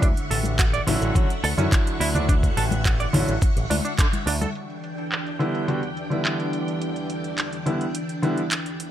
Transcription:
Already playing: D3 E5 F#5 C#6
0.02 D2 D4, kick, closed hi-hat, maracas
0.17 closed hi-hat, maracas
0.31 A1 A4, open hi-hat
0.44 closed hi-hat, muted conga, maracas
0.59 F#4, kick, clap, closed hi-hat, maracas
0.73 D5, closed hi-hat, maracas
0.87 A1 D3 F#3 C#4 E4, open hi-hat, low conga
1.01 A1, closed hi-hat, maracas
1.15 D3 F#3 C#4 F#4, kick, closed hi-hat, maracas
1.30 closed hi-hat, maracas
1.44 D2 A4, open hi-hat
1.57 F#2 D3 F#3 C#4 E4 C#5, closed hi-hat, maracas
1.72 kick, clap, closed hi-hat, maracas
1.87 closed hi-hat, maracas
2.00 D2 E4, open hi-hat
2.15 D4, closed hi-hat, low conga, maracas
2.29 D4, kick, closed hi-hat, maracas
2.43 kick, closed hi-hat, maracas
2.57 A1 A4, open hi-hat
2.71 closed hi-hat, muted conga, high conga, maracas
2.85 F#4, kick, clap, closed hi-hat, maracas
2.99 D5, closed hi-hat, maracas
3.13 A1 D3 F#3 C#4 E4, open hi-hat, low conga
3.28 A1, closed hi-hat, maracas
3.41 kick, closed hi-hat, maracas
3.56 A1, closed hi-hat, maracas
3.70 D2 D4, open hi-hat, muted conga, high conga
3.85 D4, closed hi-hat, maracas
3.99 D3, kick, clap, closed hi-hat, maracas
4.13 closed hi-hat, high conga, maracas
4.27 D2 D4, open hi-hat
4.41 A4, high conga, maracas
4.55 E3 D4 G5, closed hi-hat
4.70 closed hi-hat
4.84 closed hi-hat
4.98 closed hi-hat
5.12 clap, closed hi-hat
5.26 closed hi-hat
5.39 D3 G3 B3 E4, closed hi-hat
5.55 closed hi-hat
5.68 D3 G3 B3 F#4, closed hi-hat
5.83 closed hi-hat
5.97 closed hi-hat
6.10 D3 G3 B3 E4, closed hi-hat
6.25 clap, closed hi-hat
6.40 closed hi-hat
6.53 closed hi-hat
6.68 closed hi-hat
6.82 closed hi-hat
6.96 closed hi-hat
7.10 closed hi-hat
7.24 closed hi-hat
7.38 clap, closed hi-hat
7.53 closed hi-hat
7.66 D3 G3 B3 E4, closed hi-hat
7.81 closed hi-hat
7.95 closed hi-hat
8.09 closed hi-hat
8.22 D3 G3 B3 E4, closed hi-hat
8.38 closed hi-hat
8.51 clap, closed hi-hat
8.66 closed hi-hat
8.80 D3 C#4 E5 F#5, closed hi-hat

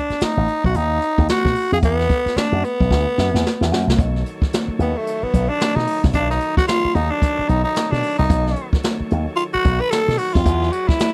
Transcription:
Already playing: D4
0.10 muted slap bass stroke, snare, closed hi-hat
0.21 D#4, muted slap bass stroke, snare, closed hi-hat
0.37 A1
0.48 closed hi-hat
0.64 B1 F#4, kick
0.74 D#2 D#4, closed hi-hat
1.02 closed hi-hat
1.18 D#2, kick
1.28 F#4, snare, closed hi-hat
1.45 B2, kick, snare
1.56 open hi-hat
1.72 F2 G#4
1.83 E2 B3, kick, closed hi-hat
2.00 snare
2.10 kick, closed hi-hat
2.26 muted slap bass stroke, snare, closed hi-hat
2.36 D4, muted slap bass stroke, snare, closed hi-hat
2.52 F#2
2.64 B3, closed hi-hat
2.80 B1, kick
2.91 D2, kick, snare
3.18 F#2, snare
3.34 E2, snare
3.46 snare
3.61 E2, snare
3.72 F#2, snare
3.87 C2, snare
3.97 B1 D#3 F#3 A4 C#5, kick, closed hi-hat
4.16 snare
4.26 closed hi-hat
4.42 muted slap bass stroke, kick, snare
4.53 snare, closed hi-hat
4.68 muted slap bass stroke
4.79 D#2 B3, closed hi-hat
4.97 A3
5.07 closed hi-hat
5.23 B3, muted slap bass stroke
5.34 B1, kick, closed hi-hat
5.49 D4
5.60 snare, closed hi-hat
5.75 B2 D#4, snare
5.87 open hi-hat
6.04 C2, kick, snare
6.13 B1 D4, kick, closed hi-hat
6.30 D#4, snare
6.40 closed hi-hat
6.57 F#4, muted slap bass stroke, kick, snare
6.68 F4, snare, closed hi-hat
6.85 muted slap bass stroke
6.95 D#2 D#4, closed hi-hat
7.10 D4
7.22 kick, closed hi-hat
7.39 muted slap bass stroke
7.49 B1 D#4, closed hi-hat
7.64 D#4
7.76 snare, closed hi-hat
7.91 B2 D4, snare
8.03 open hi-hat
8.18 C2 D#4
8.30 B1, kick, closed hi-hat
8.47 snare
8.56 closed hi-hat
8.73 muted slap bass stroke, kick, snare
8.83 snare, closed hi-hat
9.00 muted slap bass stroke
9.11 D#2, closed hi-hat
9.36 F4, closed hi-hat
9.53 F#4, muted slap bass stroke
9.65 B1, kick, closed hi-hat
9.80 B4
9.91 A4, snare, closed hi-hat
10.08 B2, snare
10.18 F#4, open hi-hat
10.34 F2 F4, kick, snare
10.45 E2 G#4 B4 D5, kick, closed hi-hat
10.63 snare
10.72 F#4, closed hi-hat
10.88 E4, muted slap bass stroke, kick, snare
10.99 snare, closed hi-hat

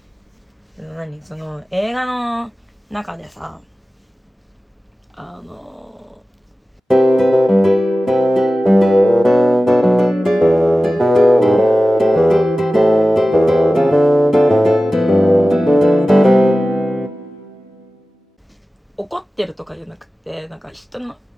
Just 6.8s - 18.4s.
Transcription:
6.90 C3 C4 E4 G4 B4
7.18 E4 G4 B4
7.32 C3
7.48 G2 G3
7.64 E4 G4 B4
8.07 C3 C4 E4 G4 B4
8.36 E4 G4 B4
8.65 G2 G3
8.81 E4 G4 B4
9.08 A#2
9.24 B2 B3 D4 A4 C#5
9.66 B2 D4 A4 C#5
9.82 B2 F#3
9.99 D4 A4 C#5
10.25 F4 G#4 D5
10.41 E2 E3
10.84 F4 G#4 D5
10.99 B2
11.15 F4 G#4 D5
11.41 G#2 E4 G4 C5
11.57 A2 A3
12.00 A2 E4 G4 C5
12.15 E2 E3
12.30 E4 G4 C5
12.58 E4 G4 C5
12.73 A2 A3 E4 G4 C5
13.16 E4 G4 C5
13.32 E2 E3
13.47 E4 G4 C5
13.75 C#3 C4 F4 A4
13.91 D3
14.33 D3 C4 F4 A4
14.49 A2
14.65 C4 F4 A4
14.92 F3 B3 E4
15.08 G2
15.50 F3 B3 E4
15.66 D3
15.81 F3 B3 E4
16.08 D3 G3 B3 E4
16.24 C3 G3 B3 E4

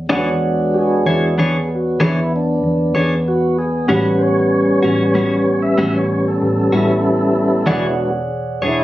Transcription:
0.09 E2 E3 G#3 B3 D4 G#4 C#5 D5 F#5
0.14 F#4
0.74 G4
0.79 G#4
1.06 E2 G#3 D4 E4 F#4 G#4 C#5
1.38 E3 D4 G#4 C#5
1.75 F#4
2.00 E2 E3 D4 G#4 C#5
2.05 E4
2.36 D4
2.63 E2
2.95 E2 D4 G#4 C#5
3.28 F#4
3.59 G#4
3.88 A1 A2 G3 B3 C#4 F#4 G4 B4 C#5 F#5
3.93 B4
4.18 C5 C#5
4.83 A1 G3 C#4 F#4
5.14 A2 G3 C#4 F#4
5.62 E5
5.77 A1 A2 G3 C#4 F#4
5.96 C#5
6.28 A4
6.41 A1
6.72 A1 G3 C#4 E4 F#4 A4
7.66 E1 E3 G#3 B3 D4 G#4 C#5 D5 F#5
7.70 F#4
8.62 E1 D4 G#4 C#5
8.67 E4

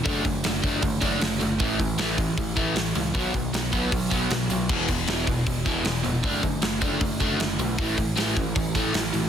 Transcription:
0.04 F#1 D3 A3 D4, kick, open hi-hat
0.24 F#1 D3 A3, kick, open hi-hat
0.44 F#1 D3 A3, snare, open hi-hat
0.63 F#1 D3 A3 D4, kick, open hi-hat
0.82 F#1 D3 A3, kick, open hi-hat
1.01 D3 A3 D4, kick, open hi-hat
1.21 F#1 D3 A3, snare, open hi-hat
1.40 F#1 D3 A3, open hi-hat
1.60 A1 A2 E3 A3, kick, open hi-hat
1.79 A1 A2 E3, kick, open hi-hat
1.98 A1 A2 E3 A3, snare, open hi-hat
2.18 A1 A2 E3, kick, open hi-hat
2.37 A1 A2 E3, kick, open hi-hat
2.56 A2 E3 A3, kick, open hi-hat
2.76 A1 A2 E3, snare, open hi-hat
2.95 C#2 A2 E3, open hi-hat
3.14 B1 B2 F#3 B3, kick, open hi-hat
3.34 B1 B2 F#3, kick, open hi-hat
3.53 B1 B2 F#3, snare, open hi-hat
3.72 B1 B2 F#3 B3, kick, open hi-hat
3.92 B1 B2 F#3, kick, open hi-hat
4.10 B2 F#3 B3, kick, open hi-hat
4.30 B1 B2 F#3, snare, open hi-hat
4.49 B1 B2 F#3, open hi-hat
4.69 E1 E2 B2 E3, kick, crash
4.88 E1 E2 B2, kick, open hi-hat
5.07 E1 E2 B2 E3, snare, open hi-hat
5.27 E1 E2 B2, kick, open hi-hat
5.46 E1 E2 B2, kick, open hi-hat
5.65 E2 B2 E3, kick, open hi-hat
5.84 E1 E2 B2, snare, open hi-hat
6.04 F1 E2 B2, open hi-hat
6.23 F#1 D3 A3 D4, kick, open hi-hat
6.43 F#1 D3 A3, kick, open hi-hat
6.62 F#1 D3 A3, snare, open hi-hat
6.81 F#1 D3 A3 D4, kick, open hi-hat
7.01 F#1 D3 A3, kick, open hi-hat
7.20 D3 A3 D4, kick, open hi-hat
7.40 F#1 D3 A3, snare, open hi-hat
7.59 B1 D3 A3, open hi-hat
7.78 A1 A2 E3 A3, kick, open hi-hat
7.97 A1 A2 E3, kick, open hi-hat
8.16 A1 A2 E3 A3, snare, open hi-hat
8.36 A1 A2 E3, kick, open hi-hat
8.55 A1 A2 E3, kick, open hi-hat
8.75 A2 E3 A3, kick, open hi-hat
8.94 A1 A2 E3, snare, open hi-hat
9.13 A1 A2 E3, open hi-hat

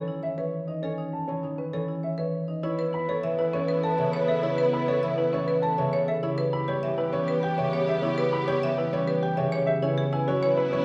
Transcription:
Already playing: D#3 E3 C#4 A4 C#5
0.08 E4
0.23 C#5 E5
0.38 B4 C#5
0.67 D#4 D#5
0.82 C#4 A4 C#5
0.98 D#4
1.13 A5
1.28 E3 C#5
1.43 D#3 D#4
1.58 C#4 B4
1.73 E3 A4 C#5
1.88 E4
2.03 C#5 E5
2.18 B4 C#5
2.48 D#4 D#5
2.63 B3 E4 B4 C#5
2.79 B4
2.93 E4 B4 B5
3.08 A3 A4 C#5
3.23 E3 B4 E5
3.39 E4 B4
3.53 A3 C#4 C#5
3.58 B4
3.68 B3 B4
3.83 A4 A5
3.89 B4
3.98 C#3 C#5 E5
4.13 A3 C#5
4.19 B4
4.28 A4 E5
4.43 E4 C#5
4.50 B4
4.58 B4
4.73 E4 B5
4.82 B4
4.88 A3 A4 C#5
5.03 E3 E5
5.14 B4
5.18 E4
5.33 A3 C#4 C#5
5.45 B3 B4
5.62 A4 A5
5.77 C#3 B4 C#5 E5
5.93 A3 C#5
6.08 A4 E5
6.23 B3 E4 G4 C#5
6.38 B4
6.53 E4 G4 B5
6.68 G3 G4 C#5
6.83 E3 G4 E5
6.98 E4 B4
7.13 G3 C#4 G4 C#5
7.28 B3 B4
7.43 G4 G5
7.48 G4
7.58 C#3 C#5 E5
7.73 G3 C#5
7.79 G4
7.88 G4 E5
8.02 E4 C#5
8.11 G4
8.18 B4
8.33 E4 B5
8.43 G4
8.47 G3 G4 C#5
8.63 E3 E5
8.74 G4 B4
8.78 E4
8.93 G3 C#4 C#5
9.05 B3 G4 B4
9.22 G4 G5
9.37 C#3 G4 C#5 E5
9.52 G3 C#5
9.66 G4 E5
9.82 B3 C#4 E4 B4 C#5
9.98 G#4
10.13 E4 B4 G#5
10.28 F#3 F#4 C#5
10.43 E3 B4 C#5
10.57 E4 B4
10.72 F#3 C#4 C#5
10.77 B4

